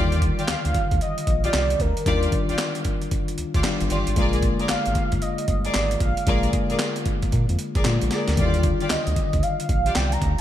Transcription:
Already playing: analog synth bass D#2, tine electric piano D3 D#3 G3 F4, string section F4 G4 D5
0.12 closed hi-hat
0.22 kick, closed hi-hat
0.38 string section F4 G4 D5, closed hi-hat
0.48 analog synth bass D2, soft synth lead F5, snare, clap, closed hi-hat
0.65 analog synth bass D2, closed hi-hat
0.74 kick, closed hi-hat
0.91 analog synth bass D2, kick, closed hi-hat
1.01 soft synth lead D#5, closed hi-hat
1.18 closed hi-hat
1.27 analog synth bass A#1, kick, closed hi-hat
1.44 string section F4 G4 D5, soft synth lead D5, closed hi-hat
1.53 analog synth bass C2, snare, clap, closed hi-hat
1.70 closed hi-hat
1.80 analog synth bass D2, soft synth lead A#4, kick, closed hi-hat
1.97 closed hi-hat
2.06 analog synth bass D#2, tine electric piano D#3 G3 D4 F4, string section F4 G4 D5, kick, closed hi-hat
2.23 closed hi-hat
2.32 kick, closed hi-hat
2.49 analog synth bass D2, string section F4 G4 D5, closed hi-hat
2.58 snare, clap, closed hi-hat
2.75 closed hi-hat
2.85 kick, closed hi-hat
3.02 closed hi-hat
3.11 kick, closed hi-hat
3.28 closed hi-hat
3.38 analog synth bass D2, closed hi-hat
3.54 analog synth bass D2, string section F4 G4 D5, kick, closed hi-hat
3.64 tine electric piano D#3 G3 D4 F4, snare, clap, closed hi-hat
3.81 analog synth bass G1, closed hi-hat
3.90 analog synth bass G1, string section F4 G4 D5, closed hi-hat
4.07 analog synth bass G#1, closed hi-hat
4.16 analog synth bass A#1, tine electric piano D3 G#3 A#3 F4, string section G#4 A#4 D5, kick, closed hi-hat
4.33 closed hi-hat
4.42 kick, closed hi-hat
4.59 string section G#4 A#4 D5, closed hi-hat
4.69 analog synth bass G#1, soft synth lead F5, snare, clap, closed hi-hat
4.86 analog synth bass G#1, closed hi-hat
4.95 kick, closed hi-hat
5.12 analog synth bass G#1, kick, closed hi-hat
5.22 soft synth lead D#5, closed hi-hat
5.38 closed hi-hat
5.48 analog synth bass G1, kick, closed hi-hat
5.65 string section G#4 A#4 D5, soft synth lead D5, closed hi-hat
5.74 analog synth bass G#1, snare, clap, closed hi-hat
5.91 closed hi-hat
6.00 analog synth bass A#1, soft synth lead F5, kick, closed hi-hat
6.17 closed hi-hat
6.26 analog synth bass A#1, tine electric piano D3 G#3 A#3 F4, string section G#4 A#4 D5, kick, closed hi-hat
6.43 closed hi-hat
6.53 kick, closed hi-hat
6.70 analog synth bass A#2, string section G#4 A#4 D5, closed hi-hat
6.79 snare, clap, closed hi-hat
6.96 closed hi-hat
7.06 kick, closed hi-hat
7.22 kick, closed hi-hat
7.32 analog synth bass A#2, kick, closed hi-hat
7.49 analog synth bass F2, closed hi-hat
7.59 closed hi-hat
7.75 analog synth bass A#1, string section G#4 A#4 D5, kick, closed hi-hat
7.85 analog synth bass A#2, tine electric piano D3 G#3 A#3 F4, snare, clap, closed hi-hat
8.01 analog synth bass A#1, closed hi-hat
8.11 string section G#4 A#4 D5, snare, closed hi-hat
8.28 analog synth bass D2, snare, closed hi-hat
8.37 analog synth bass D#2, tine electric piano D3 D#3 G3 E4, string section F4 G4 D5, kick, closed hi-hat
8.46 tine electric piano F4
8.54 closed hi-hat
8.63 kick, closed hi-hat
8.80 string section F4 G4 D5, closed hi-hat
8.90 analog synth bass D2, soft synth lead D#5, snare, clap, closed hi-hat
9.07 analog synth bass D2, closed hi-hat
9.16 kick, closed hi-hat
9.33 analog synth bass D2, kick, closed hi-hat
9.43 soft synth lead F5, closed hi-hat
9.60 closed hi-hat
9.69 analog synth bass A#1, kick, closed hi-hat
9.86 string section F4 G4 D5, closed hi-hat
9.95 analog synth bass C2, soft synth lead G5, snare, clap, closed hi-hat
10.12 soft synth lead A#5, closed hi-hat
10.22 analog synth bass D2, kick, closed hi-hat

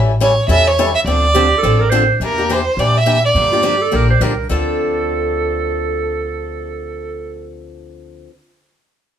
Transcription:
Already playing: upright bass A1, steel-string acoustic guitar E3 G3 C#4 E4 A4
0.20 steel-string acoustic guitar E3 G3 C#4 E4 A4, violin C#5
0.48 upright bass E2, steel-string acoustic guitar E3 G3 C#4 E4 A4, violin E5
0.67 violin C#5
0.79 steel-string acoustic guitar E3 G3 C#4 E4 A4
0.95 violin E5
1.05 upright bass D2, steel-string acoustic guitar D3 F3 C4 D4 A4, violin D5
1.35 steel-string acoustic guitar D3 F3 C4 D4 A4, clarinet G4
1.58 clarinet A4
1.63 upright bass A1, steel-string acoustic guitar D3 F3 C4 D4 A4, clarinet A4
1.80 clarinet A#4
1.90 steel-string acoustic guitar D3 F3 C4 D4 A4, clarinet C5
2.20 upright bass E2, steel-string acoustic guitar E3 A#3 D4 G4
2.24 violin A#4
2.38 steel-string acoustic guitar A#3 D4 G4
2.49 steel-string acoustic guitar E3 A#3 D4 G4, violin C5
2.77 upright bass A#2, steel-string acoustic guitar E3 A#3 D4 G4, violin D5
2.98 violin E5
3.06 steel-string acoustic guitar E3 A#3 D4 G4
3.25 violin D5
3.35 upright bass G2, steel-string acoustic guitar D3 F3 A#3 D4 G4
3.52 steel-string acoustic guitar A#3 D4 G4, clarinet F4
3.63 steel-string acoustic guitar D3 F3 A#3 D4 G4, clarinet G4
3.81 clarinet A4
3.91 upright bass A#1, steel-string acoustic guitar D3 F3 A#3 D4 G4, clarinet A#4
4.10 clarinet C5
4.21 upright bass C2, steel-string acoustic guitar D3 F3 A#3 D4 G4, clarinet A#4
4.49 upright bass D2, steel-string acoustic guitar D3 F3 C4 D4 A4, clarinet A4

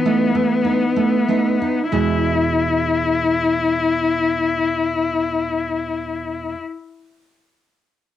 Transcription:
Already playing: nylon-string guitar E3, cello B3
0.05 nylon-string guitar A3 D#4
0.35 nylon-string guitar A3
0.65 nylon-string guitar D#4
0.96 nylon-string guitar A3
1.29 nylon-string guitar A3 D#4
1.62 nylon-string guitar D#4
1.92 nylon-string guitar E2 B2 G#3 B3 E4 G#4, cello E4

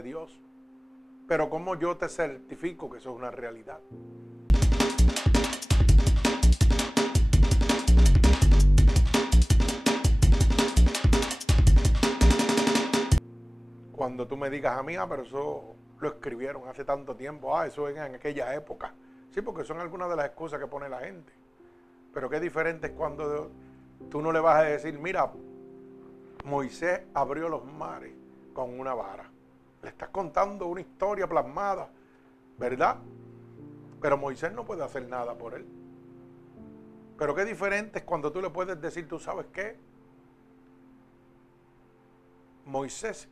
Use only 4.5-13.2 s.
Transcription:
4.54 snare
4.62 kick, closed hi-hat, shaker
4.72 snare
4.80 snare, closed hi-hat, shaker
4.90 closed hi-hat
4.98 sub bass A#1, closed hi-hat, shaker
5.08 snare
5.16 snare, closed hi-hat, shaker
5.26 kick
5.34 snare, closed hi-hat, shaker
5.44 snare, shaker
5.53 closed hi-hat
5.62 shaker
5.71 kick, snare, closed hi-hat, shaker
5.80 kick
5.89 sub bass G1, kick, closed hi-hat, shaker
5.98 snare
6.07 kick, closed hi-hat, shaker
6.16 snare
6.25 snare, closed hi-hat, shaker
6.43 sub bass A#1, closed hi-hat, shaker
6.52 closed hi-hat
6.61 kick, closed hi-hat, shaker
6.71 snare
6.79 snare, closed hi-hat, shaker
6.97 snare, closed hi-hat, shaker
7.15 kick, closed hi-hat, shaker
7.33 sub bass G1, kick, closed hi-hat, shaker
7.43 snare
7.51 kick, closed hi-hat, shaker
7.61 snare
7.69 snare, closed hi-hat, shaker
7.79 closed hi-hat
7.88 sub bass A#1, closed hi-hat, shaker
7.97 snare
8.06 sub bass F1, closed hi-hat, shaker
8.15 kick
8.24 sub bass C2, snare, closed hi-hat, shaker
8.33 snare
8.42 sub bass G1, kick, closed hi-hat, shaker
8.51 snare
8.60 shaker
8.78 sub bass G1, kick, closed hi-hat, shaker
8.88 snare
8.96 kick, closed hi-hat, shaker
9.05 snare
9.14 snare, closed hi-hat, shaker
9.32 sub bass A#1, closed hi-hat, shaker
9.42 closed hi-hat
9.50 kick, closed hi-hat, shaker
9.60 snare
9.68 snare, closed hi-hat, shaker
9.86 snare, closed hi-hat, shaker
10.04 kick, closed hi-hat, shaker
10.22 sub bass G1, kick, closed hi-hat, shaker
10.32 snare
10.40 kick, closed hi-hat, shaker
10.50 snare
10.59 snare, closed hi-hat, shaker
10.68 closed hi-hat
10.77 sub bass A#1, closed hi-hat, shaker
10.86 snare
10.95 snare, closed hi-hat, shaker
11.04 kick
11.13 snare, closed hi-hat, shaker
11.22 snare, shaker
11.31 closed hi-hat
11.41 shaker
11.49 kick, snare, closed hi-hat, shaker
11.58 kick
11.67 sub bass G1, kick, closed hi-hat, shaker
11.76 snare
11.85 kick, closed hi-hat, shaker
11.95 snare
12.03 snare, closed hi-hat, shaker
12.21 sub bass A#1, snare, closed hi-hat, shaker
12.31 snare, closed hi-hat
12.39 snare, closed hi-hat, shaker
12.49 snare, closed hi-hat
12.57 snare, closed hi-hat, shaker
12.67 snare, closed hi-hat
12.75 snare, closed hi-hat, shaker
12.94 snare, closed hi-hat, shaker
13.12 sub bass G1, kick, closed hi-hat, shaker

